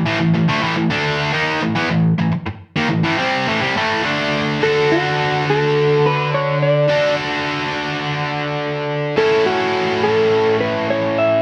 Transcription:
X:1
M:4/4
L:1/16
Q:1/4=105
K:Dlyd
V:1 name="Electric slide guitar"
z16 | z16 | A2 F4 A4 B2 c2 d2- | d2 z12 z2 |
A2 F4 A4 B2 c2 e2 |]
V:2 name="Distorted electric guitar" clef=bass
[A,,E,] [A,,E,] [A,,E,] [D,A,] [A,,E,] [A,,E,] [D,A,D]3 [^D,_B,^D]2 [A,,E,] [E,=B,] [A,,E,]2 [A,,E,] | z3 [^D,_B,] [A,,E,] [A,,E,] [=C,=G,=C]2 [A,,E,] [C,G,] [A,,E,A,]2 [=D,A,D]4 | [D,DFA]16 | [D,DFA]16 |
[A,,A,CEA]16 |]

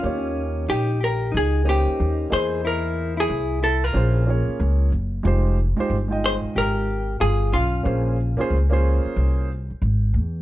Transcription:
X:1
M:4/4
L:1/16
Q:"Swing 16ths" 1/4=92
K:Bbdor
V:1 name="Hollow-body jazz guitar"
F4 G2 B2 A2 G4 c2 | B3 ^G3 =A B4- B z4 | z6 c2 B4 A2 F2- | F6 z8 z2 |]
V:2 name="Grand piano"
[B,DEGd]4- [B,DEGd] z4 z [B,DEGc]4 [B,=E^Gc^d]2- | [B,=E^Gc^d]4 z4 [B,_DFAc]2 [B,DFA_d]4 z2 | [A,EFGc]2 z [A,EFGc] z [A,EFeg]4- [A,EFeg] z6 | [B,DFAc]2 z [B,DFAc] z [B,DFAc]4- [B,DFAc] z6 |]
V:3 name="Clean electric guitar"
D4 E2 G2 E2 E4 ^G2 | =E3 E3 E F4- F z4 | z6 A2 G4 F2 D2- | D6 z8 z2 |]
V:4 name="Upright bass" clef=bass
E,,4 B,,,4 D,,3 z E,,2 =E,,2- | =E,,4 C,,4 B,,,3 z D,,2 _G,,,2 | F,,,3 z G,,,3 z A,,,4 G,,,2 _C,,2 | B,,,3 z D,,3 z C,,3 z A,,,2 =E,,2 |]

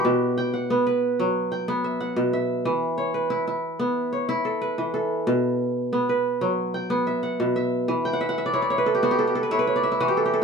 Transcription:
X:1
M:4/4
L:1/16
Q:1/4=92
K:Bm
V:1 name="Kora"
G/2 z3/2 g f2 B3 z g2 e f2 e2- | e z c B2 E3 z c2 A B2 A2- | A z4 B3 z g2 e f2 e2- | e g/2 f/2 e/2 f/2 e/2 d/2 c/2 d/2 c/2 B/2 A/2 G/2 F/2 G/2 A/2 G/2 A/2 B/2 c/2 B/2 c/2 d/2 e/2 E/2 F/2 G/2 A/2 G/2 A |]
V:2 name="Kora" clef=bass
B,,2 z2 B,2 z F,2 z B,2 z B,,2 z | E,2 z2 E2 z B,2 z E2 z E,2 z | B,,2 z2 B,2 z F,2 z B,2 z B,,2 z | E,2 z2 E2 z B,2 z E2 z E,2 z |]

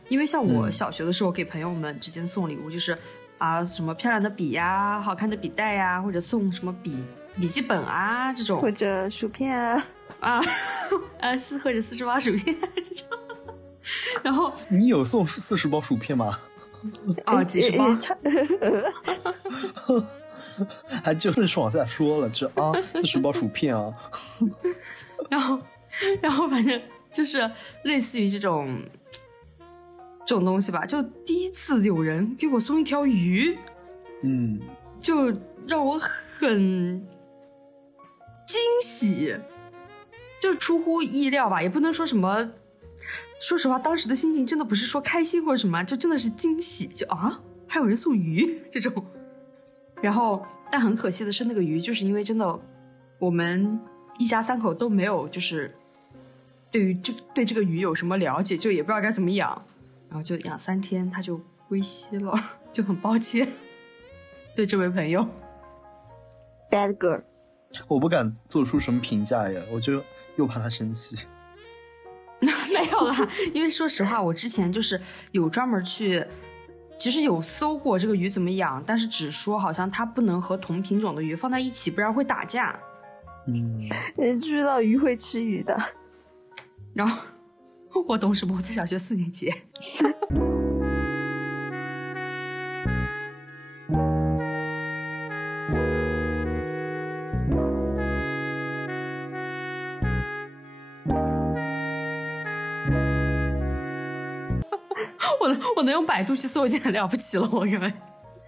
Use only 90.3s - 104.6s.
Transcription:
X:1
M:4/4
L:1/16
Q:"Swing 16ths" 1/4=67
K:C#dor
V:1 name="Muted trumpet"
z2 G4 F2 F3 G2 z3 | z2 A4 G2 G3 F4- F | z2 G4 F2 F3 G2 z3 | z2 A4 G2 G3 F4- F |]
V:2 name="Reed electric piano"
[C,CDEFB]16 | [D,DAc=g]8 [D,DF^GAB]8 | [C,CEFBd]16 | [D,CAd=g]8 [C,CDEBd]8 |]
V:3 name="Fretless electric bass" clef=bass
C,,3 z8 B,,, z4 | D,,2 z6 D,,4 z3 B,,, | C,,3 z8 B,,, z4 | D,,2 z6 C,,4 z3 B,,, |]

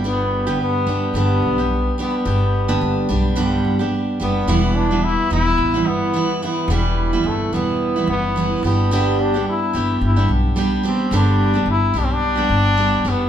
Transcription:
X:1
M:4/4
L:1/16
Q:"Swing 16ths" 1/4=108
K:Em
V:1 name="Steel-string acoustic guitar"
[G,B,DG]3 [G,,D,G,B,DG]3 [G,B,DG]2 [G,,D,G,B,DG]3 [G,B,DG]3 [G,B,DG]2 | [G,B,DG]3 [G,,D,G,B,DG]3 [G,B,DG]2 [G,,D,G,B,DG]3 [G,B,DG]3 [G,B,DG]2 | [E,,B,,E,G,B,E]3 [E,G,B,E]3 [E,G,B,E]3 [E,G,B,E]3 [E,G,B,E]2 [E,G,B,E]2 | [E,,B,,E,G,B,E]3 [E,G,B,E]3 [E,G,B,E]3 [E,G,B,E]3 [E,G,B,E]2 [G,B,DG]2 |
[G,,D,G,B,DG]3 [G,B,DG]3 [G,B,DG]3 [G,B,DG]3 [G,B,DG]2 [G,B,DG]2 | [G,,D,G,B,DG]3 [G,B,DG]3 [G,B,DG]3 [G,B,DG]3 [G,B,DG]2 [G,B,DG]2 |]
V:2 name="Trombone"
B,4 B,4 B,6 B,2- | B,8- B,2 z4 B,2- | B,2 D2 E2 E4 B,4 B,2 | G,4 A,2 B,4 B,4 B,2- |
B,2 D2 E4 E2 z4 C2 | D4 E2 D/2 C/2 D6- D B,2 |]
V:3 name="Upright bass" clef=bass
G,,,4- G,,, z G,,,2 G,,,2 B,,,4 z2 | G,,,4 G,,,2 B,,,4 G,,,4 F,,,2 | E,,,4- E,,, z E,,,2 A,,,2 G,,,4 z2 | E,,,4 G,,,2 E,,,4 F,,,4 G,,,2- |
G,,,4- G,,, z G,,,2 G,,,2 B,,,4 z2 | G,,,4 G,,,2 B,,,4 G,,,4 F,,,2 |]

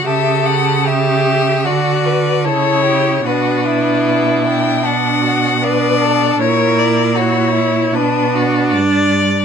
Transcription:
X:1
M:4/4
L:1/8
Q:1/4=76
K:Bm
V:1 name="Violin"
e f e2 d2 c2 | B3 g f2 d2 | c d c2 B2 z2 |]
V:2 name="Violin"
A2 G2 F B A G | F E3 D F B A | ^A2 F E D F d2 |]
V:3 name="Viola"
G2 G2 F2 E2 | D4 D2 D2 | E2 E2 D4 |]
V:4 name="Cello" clef=bass
C,4 D,2 C,2 | B,,8 | ^A,,4 B,,2 G,,2 |]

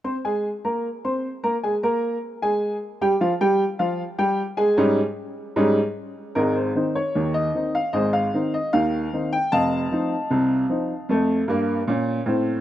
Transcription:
X:1
M:2/4
L:1/16
Q:1/4=76
K:Ab
V:1 name="Upright piano"
[Ccc'] [A,Aa]2 [B,Bb]2 [Ccc']2 [B,Bb] | [A,Aa] [B,Bb]3 [A,Aa]3 [G,Gg] | [F,Ff] [G,Gg]2 [F,Ff]2 [G,Gg]2 [A,Aa]- | [A,Aa] z6 z |
[EB] c2 d2 e2 f | [Ace] f2 e f3 g | [ef=a]8- | [ef=a]8 |]
V:2 name="Upright piano" clef=bass
z8 | z8 | z8 | [A,,G,DE]2 z2 [A,,G,DE]2 z2 |
[A,,,A,,]2 [E,CE]2 [E,,E,]2 [E,CE]2 | [A,,,A,,]2 [E,CE]2 [E,,E,]2 [E,CE]2 | [F,,,F,,]2 [F,CE]2 [C,,C,]2 [F,CE]2 | [F,,=A,]2 [G,,B,]2 [B,,D]2 [=A,,C]2 |]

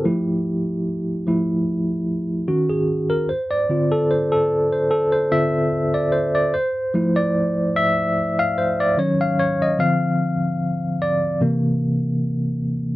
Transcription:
X:1
M:4/4
L:1/16
Q:"Swing 16ths" 1/4=74
K:Dm
V:1 name="Tine electric piano"
G z8 z3 _G _A2 B | c d2 A c A2 c A c e3 d c d | c3 d3 e3 f c d _d f d _e | f6 d2 z8 |]
V:2 name="Tine electric piano"
[F,A,E]6 [F,A,E]2 z4 [_E,_D]4 | z2 [D,CF]8 [D,CF]2 z4 | z2 [F,A,E]8- [F,A,E]2 [_E,_G,_D]2 z2 | [D,F,C]2 z6 [C,E,B,]6 z2 |]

